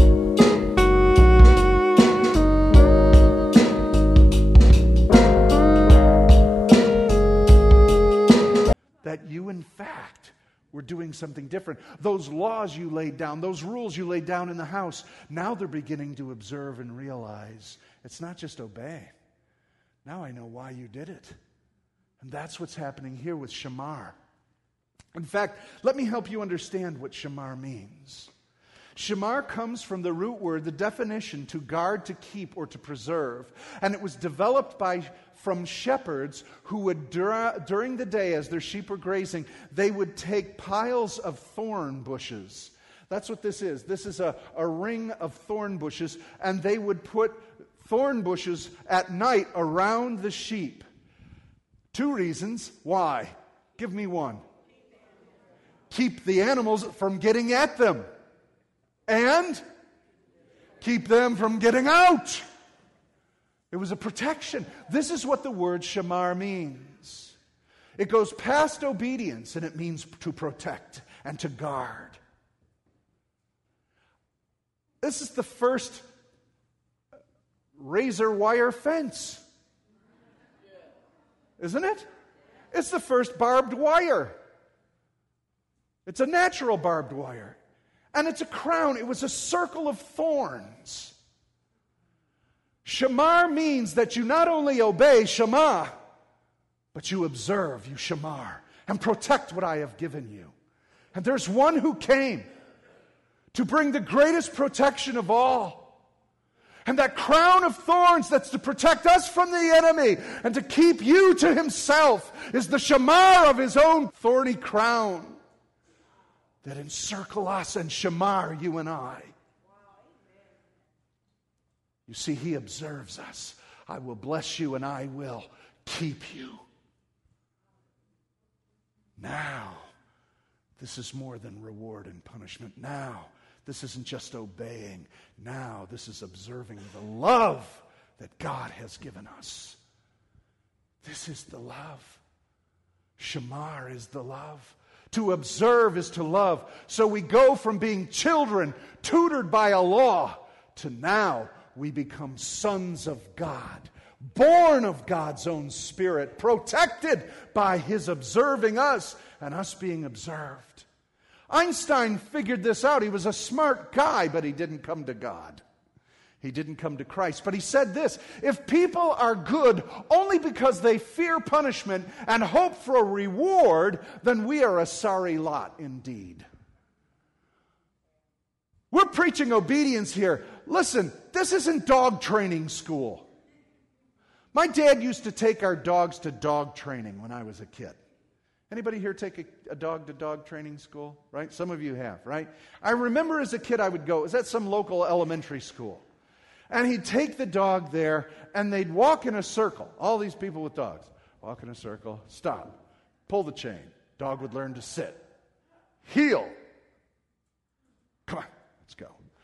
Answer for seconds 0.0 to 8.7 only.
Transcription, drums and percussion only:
0.37 snare, closed hi-hat
0.78 closed hi-hat
1.16 kick, closed hi-hat
1.40 kick, snare
1.57 closed hi-hat
1.97 snare, closed hi-hat
2.23 snare
2.34 closed hi-hat
2.74 kick, closed hi-hat
3.13 kick, closed hi-hat
3.53 snare, closed hi-hat
3.93 closed hi-hat
4.16 kick, closed hi-hat
4.31 closed hi-hat
4.55 kick
4.59 snare
4.70 kick, closed hi-hat
4.96 closed hi-hat
5.12 snare, closed hi-hat
5.49 closed hi-hat
5.75 closed hi-hat
5.90 kick, closed hi-hat
6.29 kick, closed hi-hat
6.69 snare, closed hi-hat
7.09 closed hi-hat
7.47 kick, closed hi-hat
7.71 kick
7.88 closed hi-hat
8.11 closed hi-hat
8.28 snare, closed hi-hat
8.54 snare
8.65 closed hi-hat

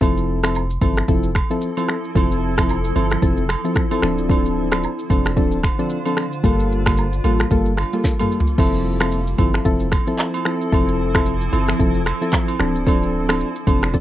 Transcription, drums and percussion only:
0.01 kick, high agogo, shaker
0.17 shaker
0.43 finger snap, cross-stick, high agogo, shaker
0.55 low woodblock, shaker
0.70 shaker
0.81 kick, high agogo, shaker
0.96 finger snap, cross-stick, shaker
1.08 kick, shaker
1.23 shaker
1.35 finger snap, kick, cross-stick, high agogo
1.50 shaker
1.61 shaker
1.77 high agogo, shaker
1.88 finger snap, cross-stick
2.04 shaker
2.15 kick, high agogo, shaker
2.31 shaker
2.57 finger snap, kick, cross-stick, high agogo, shaker
2.69 low woodblock, shaker
2.84 shaker
2.95 high agogo, shaker
3.11 finger snap, cross-stick, shaker
3.22 kick, shaker
3.37 shaker
3.49 finger snap, cross-stick, high agogo
3.65 shaker
3.75 finger snap, kick, cross-stick, shaker
3.91 high agogo, shaker
4.02 finger snap, cross-stick
4.18 shaker
4.30 kick, high agogo, shaker
4.46 shaker
4.72 finger snap, cross-stick, high agogo, shaker
4.83 low woodblock, shaker
4.99 shaker
5.10 kick, high agogo, shaker
5.25 finger snap, cross-stick, shaker
5.37 kick, shaker
5.51 shaker
5.63 finger snap, kick, cross-stick, high agogo
5.79 shaker
5.89 shaker
6.05 high agogo, shaker
6.17 finger snap, cross-stick
6.33 shaker
6.44 kick, high agogo, shaker
6.60 shaker
6.72 shaker
6.86 finger snap, kick, cross-stick, high agogo, shaker
6.97 low woodblock, shaker
7.13 shaker
7.24 high agogo, shaker
7.39 finger snap, cross-stick, shaker
7.51 kick, shaker
7.66 shaker
7.77 finger snap, cross-stick, high agogo
7.93 shaker
8.04 kick, snare, shaker
8.20 mid tom, high agogo, shaker
8.32 shaker
8.40 floor tom
8.47 shaker
8.58 kick, crash, high agogo, shaker
8.74 shaker
9.00 finger snap, cross-stick, high agogo, shaker
9.12 shaker
9.27 shaker
9.38 kick, high agogo, shaker
9.53 finger snap, cross-stick, shaker
9.65 kick, shaker
9.80 shaker
9.92 finger snap, kick, cross-stick, high agogo
10.07 shaker
10.18 clap, low woodblock, shaker
10.34 high agogo, shaker
10.45 finger snap, cross-stick
10.61 shaker
10.72 kick, high agogo, shaker
10.88 shaker
11.14 finger snap, kick, cross-stick, high agogo, shaker
11.26 shaker
11.41 shaker
11.52 high agogo, shaker
11.68 finger snap, cross-stick, shaker
11.79 kick, shaker
11.94 shaker
12.06 finger snap, cross-stick, high agogo
12.22 shaker
12.32 finger snap, kick, cross-stick, clap, low woodblock, shaker
12.48 high agogo, shaker
12.60 finger snap, cross-stick
12.76 shaker
12.87 kick, high agogo, shaker
13.03 shaker
13.29 finger snap, cross-stick, high agogo, shaker
13.40 shaker
13.56 shaker
13.67 kick, high agogo, shaker
13.82 finger snap, cross-stick, shaker
13.94 kick, shaker

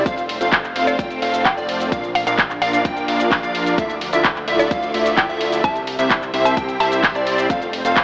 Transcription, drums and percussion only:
0.06 kick, closed hi-hat, ride, cabasa
0.18 closed hi-hat, cabasa
0.29 open hi-hat, ride
0.41 closed hi-hat, cabasa
0.52 kick, clap, closed hi-hat, ride, cabasa
0.64 clap, cabasa
0.76 open hi-hat, ride
0.87 closed hi-hat, cabasa
0.99 kick, closed hi-hat, ride, cabasa
1.11 closed hi-hat, cabasa
1.22 open hi-hat, ride
1.34 closed hi-hat, cabasa
1.45 kick, clap, closed hi-hat, ride, cabasa
1.58 cabasa
1.69 open hi-hat, ride
1.80 closed hi-hat, cabasa
1.92 kick, closed hi-hat, ride, cabasa
2.04 closed hi-hat, cabasa
2.15 open hi-hat, ride
2.27 closed hi-hat, cabasa
2.38 kick, clap, closed hi-hat, ride, cabasa
2.50 clap, cabasa
2.62 open hi-hat, ride
2.73 closed hi-hat, cabasa
2.85 kick, closed hi-hat, ride, cabasa
2.97 closed hi-hat, cabasa
3.08 open hi-hat, ride
3.20 closed hi-hat, cabasa
3.31 kick, clap, open hi-hat, ride, cabasa
3.43 closed hi-hat, cabasa
3.55 open hi-hat, ride
3.66 closed hi-hat, cabasa
3.78 kick, closed hi-hat, ride, cabasa
3.90 closed hi-hat, cabasa
4.01 open hi-hat, ride
4.13 closed hi-hat, cabasa
4.24 kick, clap, closed hi-hat, ride, cabasa
4.36 clap, cabasa
4.48 open hi-hat, ride
4.59 closed hi-hat, cabasa
4.71 kick, closed hi-hat, ride, cabasa
4.83 closed hi-hat, cabasa
4.94 open hi-hat, ride
5.06 closed hi-hat, cabasa
5.17 kick, clap, closed hi-hat, ride, cabasa
5.30 cabasa
5.41 open hi-hat, ride
5.52 closed hi-hat, cabasa
5.64 kick, closed hi-hat, ride, cabasa
5.76 closed hi-hat, cabasa
5.87 open hi-hat, ride
5.99 closed hi-hat, cabasa
6.10 kick, clap, closed hi-hat, ride, cabasa
6.22 clap, cabasa
6.34 open hi-hat, ride
6.45 closed hi-hat, cabasa
6.57 kick, closed hi-hat, ride, cabasa
6.69 closed hi-hat, cabasa
6.80 open hi-hat, ride
6.92 closed hi-hat, cabasa
7.03 kick, clap, open hi-hat, ride, cabasa
7.15 closed hi-hat, cabasa
7.27 open hi-hat, ride
7.38 closed hi-hat, cabasa
7.50 kick, closed hi-hat, ride, cabasa
7.62 closed hi-hat, cabasa
7.73 open hi-hat, ride
7.85 closed hi-hat, cabasa
7.96 kick, clap, closed hi-hat, ride, cabasa

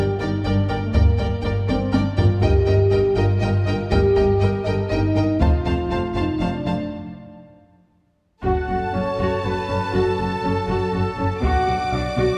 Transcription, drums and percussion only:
0.95 taiko
1.69 taiko high
1.94 taiko high
2.18 taiko low
2.43 taiko
3.92 taiko
5.41 taiko
8.44 taiko
9.19 taiko
11.44 taiko

